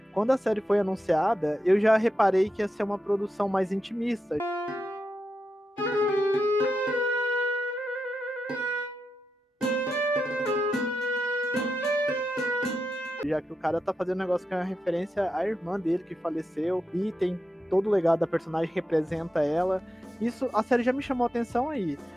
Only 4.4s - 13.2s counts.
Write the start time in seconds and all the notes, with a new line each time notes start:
Already playing: F4 G4
4.68 G4
5.78 G#4
5.85 G#4 B4
5.92 G#4
6.01 G#4
6.06 G4 G#4
6.16 G#4
6.34 G#4
6.60 C5
6.65 C5
6.87 B4
6.92 B4
7.72 B4
7.78 C5
7.87 B4
7.96 C5
8.05 B4
8.13 C5
8.21 B4
8.28 C5
8.36 B4
8.45 C5
8.49 B4
8.56 B4
9.61 C5, riq
9.87 D5
9.91 D5, riq
10.11 D5
10.16 C5
10.25 C5
10.31 C5
10.39 C5
10.45 G#4 C5, riq
10.55 C5
10.67 C5
10.72 B4, riq
11.01 riq
11.16 riq
11.43 riq
11.54 C5, riq
11.82 D5, riq
12.08 C5
12.36 B4, riq
12.62 C5, riq
12.92 riq
13.05 riq
13.19 G#4